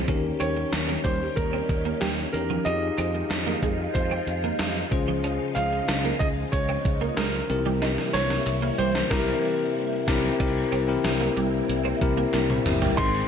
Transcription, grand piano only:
0.40 1.06 C#5 medium
1.04 1.34 C5 medium
1.36 2.03 A#4 medium
2.01 2.08 G4 medium
2.33 2.63 A#4 medium
2.65 3.98 D#5 loud
3.94 4.87 C5 medium
5.55 6.16 F5 loud
6.19 6.27 D#5 medium
6.52 7.13 C#5 medium
7.17 7.62 A#4 medium
8.13 8.80 C#5 loud
8.78 9.12 C5 medium
9.10 9.71 A#4 medium
12.97 13.28 C6 loud

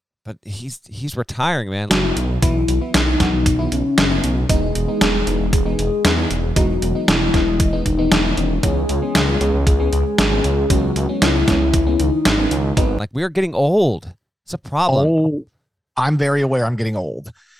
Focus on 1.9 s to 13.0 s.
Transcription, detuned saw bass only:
1.91 2.12 F#1 medium
2.17 2.38 B1 loud
2.43 2.64 B1 loud
2.68 2.79 B1 loud
2.94 3.16 B1 medium
3.20 3.31 B1 loud
3.33 3.44 B1 medium
3.46 3.67 B1 loud
3.72 3.83 B1 medium
3.98 4.19 F#1 loud
4.24 4.45 B1 loud
4.49 4.71 E1 loud
4.75 4.86 E1 loud
5.01 5.23 E1 medium
5.27 5.38 E1 loud
5.40 5.51 E1 medium
5.53 5.74 E1 loud
5.79 5.89 E1 medium
6.05 6.26 E2 medium
6.31 6.52 E1 loud
6.56 6.78 E1 loud
6.82 6.93 E1 loud
7.08 7.29 E1 medium
7.34 7.45 E1 loud
7.47 7.58 E1 medium
7.60 7.81 E1 loud
7.86 8.07 E1 medium
8.12 8.33 E1 medium
8.37 8.59 E1 loud
8.63 8.85 C#2 loud
8.89 9.00 C#2 loud
9.15 9.36 C#2 medium
9.41 9.52 C#2 loud
9.54 9.64 C#2 medium
9.67 9.88 C#2 loud
9.93 10.03 C#2 medium
10.19 10.40 G#1 medium
10.44 10.66 C#2 loud
10.70 10.91 C#2 loud
10.96 11.07 C#2 loud
11.22 11.43 C#2 medium
11.48 11.58 C#2 loud
11.61 11.71 C#2 loud
11.74 11.95 C#2 loud
12.00 12.10 C#2 medium
12.25 12.47 G#1 medium
12.51 12.73 C#2 loud
12.77 12.98 G#1 loud

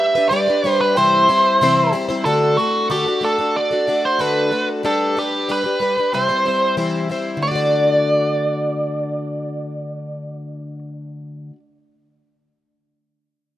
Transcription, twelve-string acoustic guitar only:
0.00 0.15 D4 soft
0.00 0.15 G4 medium
0.00 0.14 B4 medium
0.15 0.30 D4 soft
0.15 0.31 G4 medium
0.15 0.31 B4 medium
0.31 0.46 G3 medium
0.31 0.47 D4 medium
0.31 0.47 G4 medium
0.31 0.47 B4 medium
0.48 0.64 D4 soft
0.48 0.64 G4 soft
0.48 0.63 B4 medium
0.64 0.95 G3 medium
0.64 0.96 D4 medium
0.64 0.96 G4 medium
0.64 0.97 B4 medium
0.96 1.28 C3 medium
0.96 1.28 E3 medium
0.96 1.28 G3 medium
0.96 1.28 C4 medium
0.96 1.29 E4 medium
0.96 1.29 C5 medium
1.29 1.60 G3 medium
1.29 1.60 C4 medium
1.29 1.61 E4 medium
1.29 1.61 C5 medium
1.61 1.92 C3 medium
1.61 1.93 E3 medium
1.61 1.91 G3 medium
1.61 1.92 C4 loud
1.61 1.93 E4 medium
1.61 1.93 C5 medium
1.93 2.08 G3 medium
1.93 2.08 C4 medium
1.93 2.09 E4 medium
1.93 2.07 C5 medium
2.09 2.25 G3 soft
2.09 2.25 C4 medium
2.09 2.25 E4 medium
2.09 2.24 C5 medium
2.26 2.57 D3 medium
2.26 2.56 A3 medium
2.26 2.57 D4 medium
2.26 2.57 F#4 medium
2.26 2.58 A4 medium
2.58 2.89 A3 medium
2.58 2.89 D4 medium
2.58 2.90 F#4 medium
2.58 2.90 A4 medium
2.90 3.05 D3 medium
2.90 3.05 A3 medium
2.90 3.05 D4 medium
2.90 3.06 F#4 medium
2.90 3.05 A4 medium
3.06 3.21 D4 soft
3.06 3.22 F#4 soft
3.06 3.21 A4 medium
3.21 3.37 A3 medium
3.21 3.37 D4 medium
3.21 3.38 F#4 medium
3.21 3.37 A4 medium
3.39 3.71 D4 soft
3.39 3.71 F#4 soft
3.39 3.70 A4 medium
3.71 3.87 D4 soft
3.71 3.87 F#4 soft
3.71 3.86 A4 medium
3.87 4.18 A3 medium
3.87 4.19 D4 medium
3.87 4.20 F#4 medium
3.87 4.20 A4 medium
4.19 4.51 D3 medium
4.19 4.50 A3 medium
4.19 4.51 D4 medium
4.19 4.51 F#4 medium
4.19 4.52 A4 medium
4.51 4.83 A3 medium
4.51 4.83 D4 medium
4.51 4.84 F#4 medium
4.51 4.84 A4 medium
4.83 5.15 G3 medium
4.83 5.16 D4 medium
4.83 5.16 G4 medium
4.83 5.17 B4 medium
5.16 5.48 G3 medium
5.16 5.48 D4 medium
5.16 5.49 G4 medium
5.16 5.49 B4 medium
5.49 5.65 G3 medium
5.49 5.65 D4 medium
5.49 5.65 G4 medium
5.49 5.63 B4 medium
5.64 5.79 D4 soft
5.64 5.80 G4 soft
5.64 5.80 B4 soft
5.80 5.96 G3 medium
5.80 5.97 D4 medium
5.80 5.97 G4 medium
5.80 5.96 B4 medium
5.98 6.14 D4 soft
5.98 6.14 G4 soft
5.98 6.13 B4 soft
6.13 6.29 C3 medium
6.13 6.29 E3 medium
6.13 6.29 G3 medium
6.13 6.29 C4 medium
6.13 6.28 E4 medium
6.13 6.27 C5 medium
6.29 6.44 G3 soft
6.29 6.45 C4 soft
6.29 6.45 E4 medium
6.29 6.45 C5 soft
6.45 6.76 G3 medium
6.45 6.77 C4 medium
6.45 6.77 E4 medium
6.45 6.77 C5 medium
6.77 7.10 C3 medium
6.77 7.10 E3 medium
6.77 7.08 G3 medium
6.77 7.09 C4 medium
6.77 7.10 E4 medium
6.77 7.10 C5 medium
7.09 7.42 G3 medium
7.09 7.43 C4 medium
7.09 7.43 E4 medium
7.09 7.44 C5 medium
7.37 11.50 D3 medium
7.42 11.53 A3 medium
7.47 11.55 D4 medium
7.51 11.57 F#4 medium
7.56 11.59 D5 medium

